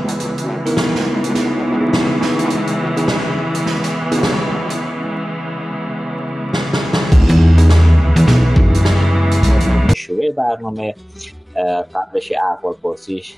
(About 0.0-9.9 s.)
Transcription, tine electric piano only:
0.66 1.32 B3 medium
0.66 1.32 D#4 medium
0.66 1.32 E4 medium
0.66 1.32 A#4 medium
1.35 1.77 B3 medium
1.35 1.77 D#4 medium
1.35 1.77 E4 medium
1.35 1.77 G#4 medium
1.81 2.19 B3 medium
1.81 2.19 D#4 medium
1.81 2.19 E4 medium
1.81 2.19 G#4 medium
2.21 2.50 B3 medium
2.21 2.50 D#4 medium
2.21 2.50 E4 medium
2.21 2.50 G#4 medium
2.96 3.05 B3 medium
2.96 3.05 D#4 medium
2.96 3.05 E4 medium
2.96 3.05 G#4 loud
4.12 4.21 B3 medium
4.12 4.21 D#4 medium
4.12 4.21 E4 medium
4.12 4.21 G#4 loud
7.12 7.51 B3 loud
7.12 7.51 D#4 medium
7.12 7.51 E4 medium
7.12 7.51 G#4 loud
7.58 7.67 B3 medium
7.58 7.67 D#4 medium
7.58 7.67 E4 medium
7.58 7.67 G#4 loud
8.27 8.41 B3 medium
8.27 8.41 D#4 medium
8.27 8.41 E4 medium
8.27 8.41 G#4 loud
8.56 8.76 B3 medium
8.56 8.76 D#4 medium
8.56 8.76 E4 medium
8.56 8.76 G#4 medium
9.89 9.94 B3 medium
9.89 9.94 D#4 medium
9.89 9.94 E4 medium
9.89 9.94 A#4 medium

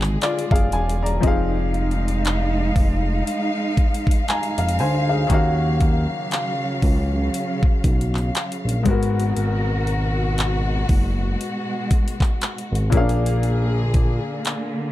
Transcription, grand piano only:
0.00 0.67 A#2 medium
0.00 0.68 A#3 medium
0.00 0.18 F4 medium
0.00 0.19 G#4 medium
0.00 0.20 D5 medium
0.22 0.50 F4 medium
0.22 0.50 D5 medium
0.52 0.72 G#4 medium
0.52 0.72 F5 medium
0.73 1.01 G#5 medium
1.02 1.51 D5 medium
1.02 1.50 A#5 medium
1.20 4.23 F3 medium
1.20 4.24 C4 medium
1.20 4.25 D#4 medium
1.26 4.26 G#4 medium
1.26 4.26 F5 medium
4.29 4.56 G#5 medium
4.29 4.77 A#5 medium
4.58 5.08 F5 medium
4.80 5.08 C5 medium
4.80 5.08 G#5 medium
5.09 5.58 G#4 medium
5.09 5.33 F5 medium
5.27 8.80 D#3 medium
5.27 8.81 A#3 medium
5.27 8.82 C#4 medium
5.32 8.83 F#4 medium
5.32 8.84 F5 medium
8.83 12.87 G#2 medium
8.83 12.88 G#3 medium
8.83 12.89 B3 medium
8.88 12.90 F#4 medium
8.88 12.91 A#4 medium
12.90 14.91 A#2 medium
12.90 14.91 A#3 medium
12.90 13.01 C#4 medium
12.95 14.91 G#4 medium
12.95 14.91 F5 medium
13.00 14.91 D4 medium

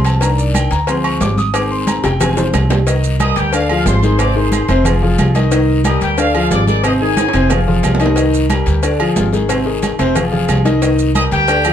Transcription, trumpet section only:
3.21 3.36 D#5 loud
3.21 3.36 D#6 medium
3.37 3.54 G4 medium
3.37 3.53 G5 loud
3.54 3.69 F5 loud
3.71 3.86 F5 loud
3.87 4.02 C5 medium
3.87 4.02 C6 medium
4.04 4.19 C5 medium
4.04 4.19 C6 medium
4.19 4.36 D5 medium
4.19 4.36 D6 medium
4.36 4.98 C5 medium
4.36 4.98 C6 medium
5.86 6.01 D#5 medium
5.86 6.01 D#6 medium
6.02 6.17 G4 medium
6.02 6.17 G5 medium
6.19 6.34 F5 medium
6.35 6.51 F5 loud
6.52 6.66 D5 medium
6.52 6.67 D6 medium
6.68 6.83 D5 medium
6.68 6.83 D6 medium
6.84 6.91 D#5 loud
6.84 6.92 D#6 medium
7.00 7.63 G#4 medium
7.00 7.63 G#5 loud
11.15 11.23 D#5 loud
11.15 11.23 D#6 medium
11.33 11.73 G4 medium
11.33 11.73 G5 loud

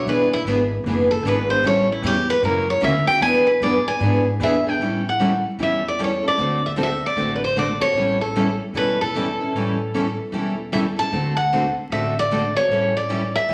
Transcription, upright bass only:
0.06 0.44 E1 medium
0.45 0.83 G#1 medium
0.84 1.22 F#1 medium
1.23 1.62 G#1 loud
1.63 2.02 A1 medium
2.02 2.41 E2 loud
2.42 2.81 F#2 medium
2.82 3.05 D2 loud
3.06 muted upright bass stroke soft
3.21 3.59 E2 medium
3.61 3.84 F#2 medium
3.85 muted upright bass stroke soft
4.00 4.38 G#2 medium
4.40 4.78 E2 loud
4.79 5.42 A1 medium
5.58 6.22 E2 medium
6.37 7.00 D2 medium
7.16 7.79 A1 medium
7.94 8.58 A1 medium
8.73 9.37 E1 medium
9.53 10.16 A1 medium
10.32 10.95 E1 medium
11.11 11.75 D2 medium
11.90 12.54 A1 medium
12.68 13.33 A1 medium
13.49 13.53 E1 medium

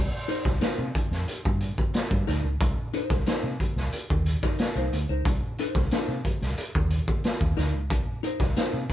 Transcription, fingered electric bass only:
0.45 0.58 C2 medium
0.62 muted fingered electric bass stroke soft
0.78 0.91 C3 loud
1.11 1.24 F2 medium
1.28 muted fingered electric bass stroke soft
1.46 1.70 G2 medium
2.11 2.23 G2 medium
2.28 2.40 D2 medium
2.44 2.56 C#2 medium
2.61 2.73 C2 loud
3.10 3.23 C2 medium
3.43 3.56 C3 medium
3.76 3.88 C2 medium
3.93 muted fingered electric bass stroke medium
4.10 4.34 D#2 medium
4.75 4.88 C2 medium
4.92 5.04 D2 medium
5.09 5.21 C#2 medium
5.25 5.38 C2 loud
5.75 5.87 C2 medium
5.92 muted fingered electric bass stroke soft
6.08 6.20 C3 medium
6.41 6.54 C2 medium
6.75 6.99 D#2 medium
7.41 7.53 D#2 medium
7.57 7.73 D2 medium
7.73 7.91 C#2 loud
7.91 8.03 C2 loud
8.40 8.52 C2 medium
8.57 muted fingered electric bass stroke soft
8.73 8.85 C3 loud

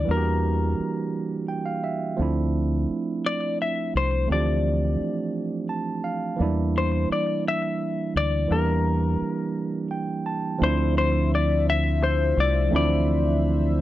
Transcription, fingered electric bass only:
0.09 0.74 E2 medium
0.80 muted fingered electric bass stroke soft
2.19 2.85 D2 medium
2.89 muted fingered electric bass stroke soft
3.95 4.26 C2 medium
4.30 4.96 D2 medium
5.00 muted fingered electric bass stroke soft
6.40 7.06 E2 loud
7.10 muted fingered electric bass stroke soft
8.16 8.47 D2 medium
8.51 9.16 E2 medium
9.21 muted fingered electric bass stroke soft
10.62 12.32 D2 loud
12.37 12.68 C2 medium
12.73 13.81 D2 medium

